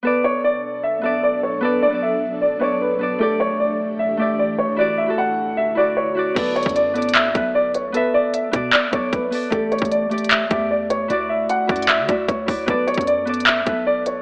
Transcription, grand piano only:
\new Staff \with { instrumentName = "Grand piano" } { \time 4/4 \key b \minor \tempo 4 = 152 b'8 cis''8 d''4 e''8 e''8 d''8 cis''8 | b'8 d''8 e''4 d''8 cis''8 b'4 | a'8 cis''8 d''4 e''8 e''8 d''8 cis''8 | d''8 e''8 fis''4 e''8 d''8 cis''4 |
b'8 cis''8 d''4 e''8 e''8 d''8 cis''8 | b'8 d''8 e''4 d''8 cis''8 b'4 | a'8 cis''8 d''4 e''8 e''8 d''8 cis''8 | d''8 e''8 fis''4 e''8 d''8 cis''4 |
b'8 cis''8 d''4 e''8 e''8 d''8 cis''8 | }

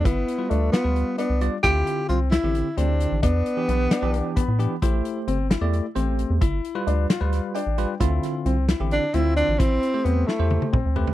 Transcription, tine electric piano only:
\new Staff \with { instrumentName = "Tine electric piano" } { \time 7/8 \key a \minor \tempo 4 = 132 << { r2. r8 | r2. r8 | r2 r8 b''4 | r2. r8 |
r2 r8 g''4 | r2. r8 | r2. r8 | } \\ { r8. <g f' b'>8. r16 <g f' b'>8. r8 <g f' d''>16 r16 | <d c' e' f'>4~ <d c' e' f'>16 r8 <d c' e' g'>8 r16 <d c' e' g'>4 | r8. <e d' g'>8. r16 <e d' g'>8. r8 <e d' g'>16 r16 | <a g' c''>4~ <a g' c''>16 r8 <a g' d''>8 r16 <a g' c''>4 |
r8. <g f' b'>8. r16 <g f' b'>8. r8 <g f' b'>16 r16 | <d c' e' f'>4~ <d c' e' f'>16 r8 <d c' e' g'>8 r16 <d c' e' f'>4 | r8. <a g' c''>8. r16 <a g' c''>8. r8 <a g' b'>16 r16 | } >> }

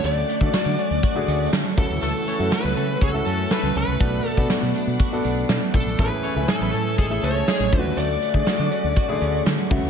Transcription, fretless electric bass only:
\new Staff \with { instrumentName = "Fretless electric bass" } { \clef bass \time 4/4 \key d \lydian \tempo 4 = 121 d,8 r16 d16 r16 d16 r16 d,16 r8 d,8 d16 r16 cis,16 d,16 | cis,16 r8 fis,16 r16 cis,16 cis8 cis,8 fis,8 r16 cis,16 cis,16 c,16 | b,,8 r16 b,16 r16 b,16 r16 b,16 r8 b,,8 b,16 r16 b,,16 bes,,16 | a,,16 r8 cis,16 r16 a,,16 a,8 a,,8 cis,8 r16 a,,16 d,16 dis,16 |
d,8 r16 d16 r16 d16 r16 d,16 r8 d,8 d16 r16 cis,16 d,16 | }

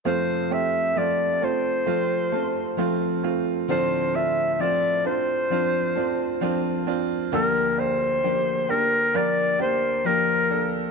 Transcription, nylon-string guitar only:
\new Staff \with { instrumentName = "Nylon-string guitar" } { \time 4/4 \key f \major \tempo 4 = 66 <f c' f' a'>4 <f c' f' a'>8 <c' f' a'>8 <f c' f' a'>8 <c' f' a'>8 <f c' f' a'>4 | <d f c' d' a'>4 <f c' d' a'>8 <c' d' a'>8 <f c' d' a'>8 <c' d' a'>8 <f c' d' a'>4 | <d f bes d' g'>4 <f bes d' g'>8 <bes d' g'>8 <f bes d' g'>8 <bes d' g'>8 <f bes d' g'>4 | }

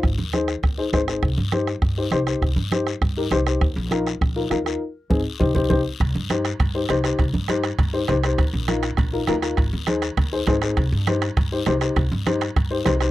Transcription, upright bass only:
\new Staff \with { instrumentName = "Upright bass" } { \clef bass \time 4/4 \key c \minor \tempo 4 = 201 aes,,8 ees,4. ees,4 aes,,4 | c,8 g,4. g,4 c,4 | c,8 g,4. g,4 c,4 | ees,8 bes,,4. bes,,4 ees,4 |
r4 aes,,8 r8 c,8 c,8 c,8 r8 | c,8 g,4. g,4 c,4 | c,8 g,4. g,4 c,4 | ees,8 bes,,4. bes,,4 ees,4 |
aes,,8 ees,4. ees,4 aes,,4 | c,8 g,4. g,4 c,4 | c,8 g,4. g,4 c,4 | }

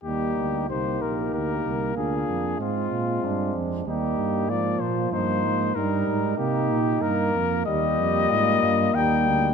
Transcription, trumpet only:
\new Staff \with { instrumentName = "Trumpet" } { \time 3/4 \key ees \major \tempo 4 = 95 g'4 c''8 bes'8 bes'4 | aes'4 f'4. r8 | g'4 d''8 c''8 c''4 | bes'4 g'4 bes'4 |
ees''2 g''4 | }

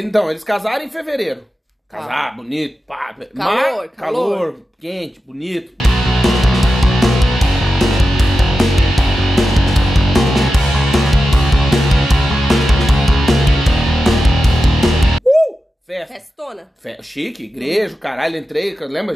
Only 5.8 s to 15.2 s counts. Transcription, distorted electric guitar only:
\new Staff \with { instrumentName = "Distorted electric guitar" } { \clef bass \time 4/4 \key ges \major \tempo 4 = 154 <b, fis b>2.~ <b, fis b>8 <b, fis b>8 | <ges, des ges>2.~ <ges, des ges>8 <ges, des ges>8 | <ges, des ges>2.~ <ges, des ges>8 <ges, des ges>8 | <des aes des'>2.~ <des aes des'>8 <des aes des'>8 |
<des aes des'>2.~ <des aes des'>8 <des aes des'>8 | <ees, bes, ees>2.~ <ees, bes, ees>8 <ees, bes, ees>8 | }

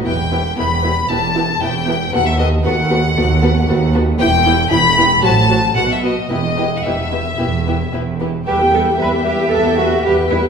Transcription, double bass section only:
\new Staff \with { instrumentName = "Double bass section" } { \clef bass \time 4/4 \key e \minor \tempo 4 = 114 e,,4 e,,4 e,,4 e,,4 | dis,4 dis,4 dis,4 dis,4 | e,,4 e,,4 a,,4 b,,4 | e,,4 e,,4 e,,4 e,,4 |
e,4 e,4 e,4 e,4 | }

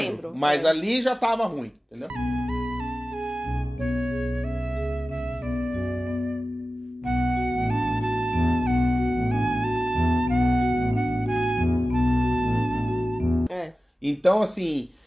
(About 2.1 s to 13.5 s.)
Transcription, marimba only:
\new Staff \with { instrumentName = "Marimba" } { \time 5/8 \key b \dorian \tempo 4 = 92 b8 gis'8 cis'8 gis'8 cis'8 | b8 gis'8 cis'8 gis'8 cis'8 | b8 fis'8 b8 r4 | b8 fis'8 d'8 fis'8 b8 |
b8 fis'8 d'8 fis'8 b8 | b8 fis'8 d'8 fis'8 b8 | b8 fis'8 d'8 fis'8 b8 | }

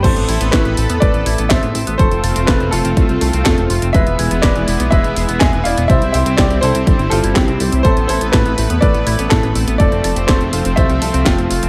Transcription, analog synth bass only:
\new Staff \with { instrumentName = "Analog synth bass" } { \clef bass \time 4/4 \key a \minor \tempo 4 = 123 a,,16 a,,16 a,,16 a,,16 a,,16 a,,16 a,,16 e,16 a,,16 a,,16 a,,16 a,,16 a,,16 a,,16 a,,16 a,,16 | f,,16 f,,16 f,,16 f,,16 f,,16 f,,16 f,,16 f,,16 c,16 c,16 c,16 c,16 f,,16 f,,16 f,,16 f,,16 | e,,16 e,,16 e,,16 e,,16 e,,16 e,,16 e,,16 b,,16 e,,16 e,,16 e,,16 e,,16 e,,16 e,,16 e,,16 e,,16 | c,16 c,16 c,16 c,16 c,16 c,16 c,16 c,16 g,,16 g,,16 g,,16 g,,16 c,16 c,16 c,16 c,16 |
a,,16 a,,16 a,,16 a,,16 a,,16 a,,16 a,,16 e,16 a,,16 a,,16 a,,16 a,,16 a,,16 a,,16 a,,16 a,,16 | f,,16 f,,16 f,,16 f,,16 f,,16 f,,16 f,,16 f,,16 c,16 c,16 c,16 c,16 f,,16 f,,16 f,,16 f,,16 | }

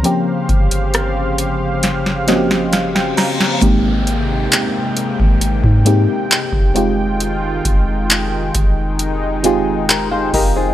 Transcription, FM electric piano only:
\new Staff \with { instrumentName = "FM electric piano" } { \time 4/4 \key aes \major \tempo 4 = 67 << { r2 r8 ees''8 f''16 g''16 bes''8 | r1 | r2. <bes' g''>16 <aes' f''>16 <g' ees''>16 <ees' c''>16 | } \\ { <f bes c' des' g'>4. r4 <f bes c' des' ges' g'>4 r8 | <aes bes c' ees' g'>4. r4 <aes bes c' ees' g'>4 <aes c' ees' f' g'>8~ | <aes c' ees' f' g'>4 r4. <aes c' ees' f' g'>4 r8 | } >> }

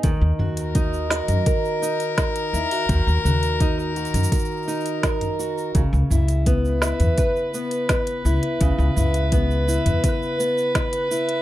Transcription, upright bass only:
\new Staff \with { instrumentName = "Upright bass" } { \clef bass \time 4/4 \key dis \phrygian \tempo 4 = 84 dis,16 dis,16 dis,4 r16 fis,16 r4. dis,16 r16 | dis,16 dis,16 dis,4 r16 fis,16 r2 | cis,16 cis,16 cis,4 r16 e,16 r4. cis,16 r16 | cis,16 cis,16 cis,4 r16 e,16 r2 | }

